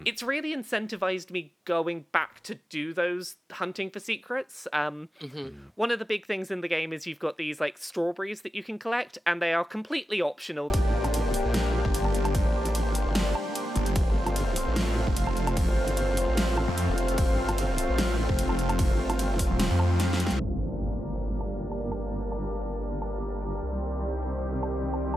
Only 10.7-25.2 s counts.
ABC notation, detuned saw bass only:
X:1
M:4/4
L:1/16
Q:1/4=149
K:Gm
V:1 name="Detuned saw bass" clef=bass
z8 z3 G,,,4- G,,,- | G,,, z12 z G,,,2 | z8 z3 F,,,4- F,,,- | F,,, z8 z2 F,,2 z3 |
z8 z3 F,,,4- F,,,- | F,,, z6 E,,,2 F,,6 C,, | z16 | z16 |
z16 |]